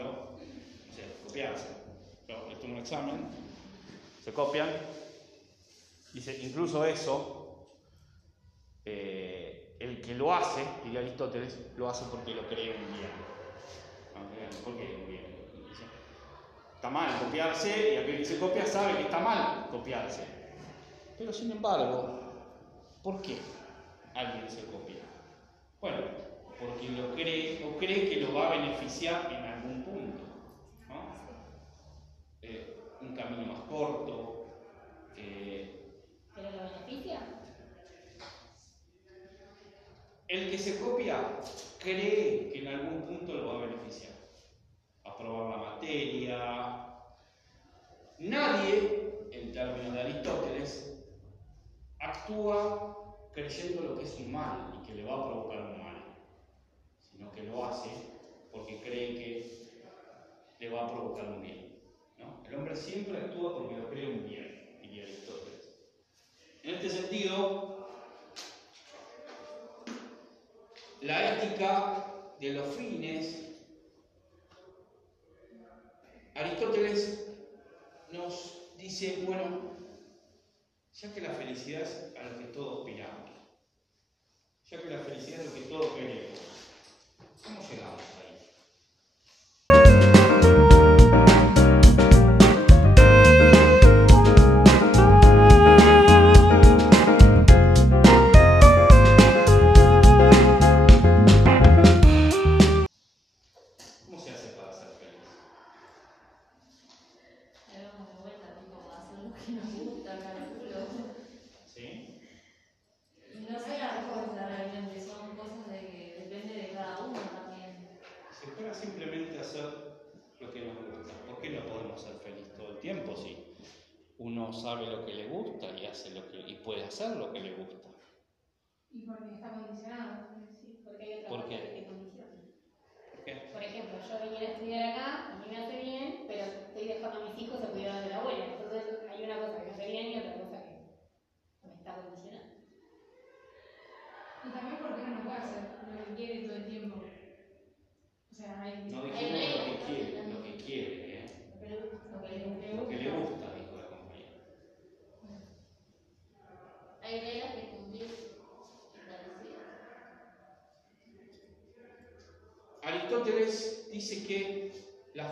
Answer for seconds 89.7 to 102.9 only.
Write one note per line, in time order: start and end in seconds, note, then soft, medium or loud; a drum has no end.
89.70 90.13 G3 medium
89.70 90.13 A#3 medium
89.70 90.13 C#4 medium
89.70 90.13 D#4 medium
89.70 90.13 A#4 medium
89.70 89.91 C#5 loud
89.70 89.87 C#6 loud
89.70 snare soft
89.85 90.22 G2 medium
89.85 90.43 C6 medium
89.85 kick loud
89.85 closed hi-hat medium
89.85 high conga medium
89.89 90.43 C5 loud
90.00 snare soft
90.14 90.23 A#3 medium
90.14 90.24 D#4 medium
90.14 90.24 G4 medium
90.14 90.24 C#5 loud
90.14 snare loud
90.14 closed hi-hat loud
90.14 muted conga soft
90.28 90.59 G3 medium
90.28 90.59 A#3 medium
90.28 90.59 C#4 medium
90.28 90.59 D#4 medium
90.28 90.59 A#4 medium
90.28 muted conga soft
90.42 90.54 F2 medium
90.42 91.52 A#4 medium
90.42 91.52 A#5 medium
90.42 closed hi-hat medium
90.56 90.69 D2 medium
90.56 low conga medium
90.69 90.95 D#2 loud
90.69 91.01 G3 medium
90.69 91.01 A#3 medium
90.69 91.01 C#4 medium
90.69 91.01 D#4 medium
90.69 91.01 A#4 medium
90.69 kick loud
90.69 closed hi-hat medium
90.69 muted conga soft
90.69 low conga medium
90.84 muted conga soft
90.98 91.47 A#1 loud
90.98 kick medium
90.98 closed hi-hat medium
90.98 high conga soft
91.12 91.43 G3 medium
91.12 91.43 A#3 medium
91.12 91.43 C#4 medium
91.12 91.43 D#4 medium
91.12 91.44 A#4 medium
91.26 91.37 A#3 medium
91.26 91.37 D#4 medium
91.26 91.37 G4 medium
91.26 91.37 C#5 medium
91.26 snare loud
91.26 closed hi-hat medium
91.26 muted conga soft
91.26 high conga medium
91.41 low conga medium
91.56 92.04 C2 medium
91.56 91.86 G3 medium
91.56 91.86 A#3 medium
91.56 91.86 C#4 medium
91.56 91.86 D#4 medium
91.56 91.86 A#4 loud
91.56 closed hi-hat medium
91.83 kick loud
91.83 closed hi-hat loud
91.83 muted conga soft
91.83 high conga medium
91.98 92.39 G3 medium
91.98 92.12 A#3 medium
91.98 92.12 C#4 medium
91.98 92.12 D#4 medium
91.98 92.12 A#4 loud
91.98 snare soft
91.98 muted conga soft
92.11 92.48 A#1 medium
92.11 92.27 A#3 medium
92.11 92.26 G4 medium
92.11 kick medium
92.11 closed hi-hat medium
92.11 high conga medium
92.28 92.54 C#4 medium
92.28 92.54 A#4 medium
92.40 92.50 A#3 medium
92.40 92.50 D#4 medium
92.40 92.51 G4 medium
92.40 92.51 C#5 medium
92.40 snare loud
92.40 closed hi-hat loud
92.56 92.69 D#4 medium
92.56 92.69 C5 medium
92.68 92.81 D#2 medium
92.68 92.83 F4 medium
92.68 92.83 C#5 medium
92.68 kick loud
92.68 closed hi-hat medium
92.83 92.95 G1 medium
92.83 93.11 G4 medium
92.83 93.10 D#5 medium
92.83 low conga medium
92.96 93.21 G#1 loud
92.96 93.28 G#3 medium
92.96 93.28 A#3 medium
92.96 93.29 C4 medium
92.96 93.28 D#4 medium
92.96 93.28 A#4 loud
92.96 93.87 C5 loud
92.96 93.78 C6 loud
92.96 kick loud
92.96 closed hi-hat medium
92.96 low conga medium
93.11 muted conga soft
93.25 93.74 D#2 loud
93.25 closed hi-hat medium
93.25 high conga medium
93.39 93.70 G#3 medium
93.39 93.70 A#3 medium
93.39 93.70 C4 medium
93.39 93.70 D#4 medium
93.39 93.70 A#4 medium
93.53 93.63 A#3 medium
93.53 93.63 D#4 medium
93.53 93.63 G#4 medium
93.53 93.64 C5 medium
93.53 snare loud
93.53 closed hi-hat medium
93.53 high conga medium
93.68 low conga medium
93.82 94.30 G#1 medium
93.82 94.13 G#3 medium
93.82 94.13 A#3 medium
93.82 94.13 C4 medium
93.82 94.13 D#4 medium
93.82 94.07 A#4 loud
93.82 94.13 C5 medium
93.82 94.03 A#5 medium
93.82 kick loud
93.82 closed hi-hat medium
94.04 94.17 A#4 medium
94.04 94.10 A#5 soft
94.08 94.68 G#5 medium
94.08 kick loud
94.08 closed hi-hat loud
94.08 high conga medium
94.15 94.69 G#4 medium
94.24 94.65 G#3 medium
94.24 94.66 A#3 medium
94.24 94.66 C4 medium
94.24 94.66 D#4 medium
94.24 94.66 A#4 medium
94.24 snare soft
94.24 muted conga soft
94.37 94.74 C2 medium
94.37 kick loud
94.37 closed hi-hat medium
94.37 high conga medium
94.66 94.76 A#3 medium
94.66 94.76 D#4 medium
94.66 94.76 G#4 medium
94.66 94.77 C5 loud
94.66 snare loud
94.66 closed hi-hat loud
94.80 95.11 G#3 medium
94.80 95.11 A#3 medium
94.80 95.11 C4 medium
94.80 95.12 D#4 medium
94.80 95.11 A#4 medium
94.80 muted conga soft
94.94 95.07 A#1 medium
94.94 97.16 G#5 medium
94.94 closed hi-hat medium
94.98 97.19 G#4 loud
95.08 95.20 G1 medium
95.08 low conga medium
95.22 95.52 G#1 loud
95.22 95.53 G#3 medium
95.22 95.53 A#3 medium
95.22 95.53 C4 medium
95.22 95.54 D#4 medium
95.22 95.54 F4 medium
95.22 kick loud
95.22 closed hi-hat medium
95.22 low conga medium
95.50 95.99 D#2 loud
95.50 kick medium
95.50 closed hi-hat medium
95.50 high conga soft
95.65 95.96 G#3 medium
95.65 95.96 A#3 medium
95.65 95.96 C4 medium
95.65 95.96 D#4 medium
95.65 95.96 A#4 medium
95.78 95.89 A#3 medium
95.78 95.89 D#4 medium
95.78 95.89 G#4 medium
95.78 95.90 C5 loud
95.78 snare loud
95.78 closed hi-hat medium
95.78 muted conga soft
95.78 high conga medium
95.94 muted conga soft
95.94 low conga medium
96.07 96.63 F2 medium
96.07 96.38 G#3 medium
96.07 96.38 A#3 medium
96.07 96.38 C4 medium
96.07 96.38 D#4 medium
96.07 96.38 C5 loud
96.07 closed hi-hat medium
96.34 kick loud
96.34 closed hi-hat loud
96.34 muted conga soft
96.34 high conga medium
96.50 96.91 G#3 medium
96.50 96.91 A#3 medium
96.50 96.91 C4 medium
96.50 96.91 D#4 medium
96.50 96.91 A#4 loud
96.50 muted conga soft
96.63 97.00 D#2 medium
96.63 kick medium
96.63 closed hi-hat medium
96.63 high conga medium
96.78 snare soft
96.92 97.02 A#3 medium
96.92 97.02 D#4 medium
96.92 97.02 G#4 medium
96.92 97.02 C5 loud
96.92 snare loud
96.92 closed hi-hat loud
96.92 muted conga soft
97.06 97.37 G#3 medium
97.06 97.37 A#3 medium
97.06 97.37 C4 medium
97.06 97.37 D#4 medium
97.06 97.37 A#4 loud
97.19 97.33 G#2 medium
97.19 kick loud
97.19 closed hi-hat medium
97.34 97.47 E1 medium
97.34 low conga medium
97.48 97.73 F1 loud
97.48 97.79 C4 loud
97.48 97.79 F4 medium
97.48 97.79 G#4 loud
97.48 kick loud
97.48 closed hi-hat medium
97.48 muted conga soft
97.48 low conga medium
97.64 muted conga soft
97.75 98.25 C2 loud
97.75 closed hi-hat medium
97.75 high conga soft
97.91 98.22 C4 medium
97.91 98.22 F4 medium
97.91 98.22 G4 medium
98.04 98.15 C4 medium
98.04 98.15 F4 medium
98.04 98.15 G#4 medium
98.04 98.33 A#4 medium
98.04 98.15 C5 loud
98.04 98.32 A#5 medium
98.04 snare loud
98.04 closed hi-hat medium
98.04 muted conga soft
98.04 high conga medium
98.19 muted conga soft
98.19 low conga medium
98.34 98.83 F1 medium
98.34 98.65 C4 medium
98.34 98.65 F4 medium
98.34 98.65 G#4 medium
98.34 98.61 D#5 loud
98.34 98.60 D#6 medium
98.34 kick loud
98.34 closed hi-hat medium
98.61 98.94 D5 loud
98.61 98.88 D6 medium
98.61 kick loud
98.61 closed hi-hat loud
98.61 muted conga soft
98.61 high conga medium
98.76 99.17 C4 medium
98.76 99.17 F4 medium
98.76 99.17 G#4 medium
98.76 muted conga soft
98.89 99.27 G#1 medium
98.89 99.49 C5 loud
98.89 99.47 C6 medium
98.89 kick medium
98.89 closed hi-hat medium
98.89 high conga medium
99.04 snare soft
99.18 99.28 C4 medium
99.18 99.28 F4 medium
99.18 99.28 G#4 medium
99.18 99.29 C5 medium
99.18 snare loud
99.18 closed hi-hat loud
99.32 99.64 C4 medium
99.32 99.64 F4 medium
99.32 99.65 G#4 medium
99.32 muted conga soft
99.47 99.59 G1 medium
99.47 101.18 G#4 medium
99.47 101.18 G#5 medium
99.47 closed hi-hat medium
99.61 99.74 E1 medium
99.61 low conga medium
99.75 100.00 F1 loud
99.75 100.07 C4 medium
99.75 100.07 F4 medium
99.75 100.07 G#4 medium
99.75 kick loud
99.75 closed hi-hat medium
99.75 muted conga soft
99.75 low conga medium
99.90 muted conga soft
100.03 100.52 C2 loud
100.03 kick medium
100.03 closed hi-hat medium
100.03 high conga medium
100.19 100.49 C4 loud
100.19 100.50 F4 medium
100.19 100.50 G#4 loud
100.31 100.41 C4 medium
100.31 100.42 F4 loud
100.31 100.42 G#4 medium
100.31 100.42 C5 loud
100.31 snare loud
100.31 closed hi-hat medium
100.31 muted conga soft
100.31 high conga medium
100.45 muted conga soft
100.45 low conga medium
100.60 100.85 D2 medium
100.60 100.92 C4 medium
100.60 100.92 F4 medium
100.60 100.92 G#4 loud
100.60 closed hi-hat medium
100.89 kick loud
100.89 snare medium
100.89 muted conga soft
100.89 high conga medium
101.03 101.16 F2 medium
101.03 101.45 C4 medium
101.03 101.45 F4 medium
101.03 101.45 G#4 loud
101.17 101.30 G#2 medium
101.17 high conga medium
101.27 snare medium
101.32 101.44 G#1 loud
101.46 101.56 C4 medium
101.46 101.56 F4 medium
101.46 101.56 G#4 medium
101.46 101.56 C5 loud
101.46 mid tom medium
101.60 101.73 C2 medium
101.60 101.91 C4 medium
101.60 101.91 F4 medium
101.60 101.92 G#4 medium
101.64 floor tom loud
101.73 101.98 F2 medium
101.73 102.05 F4 medium
101.84 snare loud
101.89 low conga medium
102.03 102.28 D#2 loud
102.03 102.34 D#4 medium
102.03 kick loud
102.03 crash medium
102.31 102.86 G4 medium
102.31 closed hi-hat medium
102.45 102.82 D#2 medium
102.60 snare loud
102.60 closed hi-hat medium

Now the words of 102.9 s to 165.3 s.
¿Cómo se hace para ser feliz? De vuelta, tipo, hacer lo que nos gusta, calculo. ¿Sí? No sé simplemente hacer lo que nos gusta, ¿por qué no podemos ser felices todo el tiempo si uno sabe lo que le gusta y hace lo que y puede hacer lo que le gusta? Y porque está condicionado. Sí, porque hay otra ¿Por que condiciona. ¿Por qué? Por ejemplo, yo venía a estudiar acá, a mí me hace bien, pero estoy dejando a mis hijos a cuidar de la abuela. Entonces hay una cosa que me hace bien y otra cosa que me está condicionando. Y también porque uno no puede hacer lo que quiere todo el tiempo. O sea, hay. No dijimos lo que quiere, lo que quiere, ¿eh? Lo que le gusta. Lo que le gusta. Dijo la compañera. Hay reglas que cumplir. Aristóteles dice que la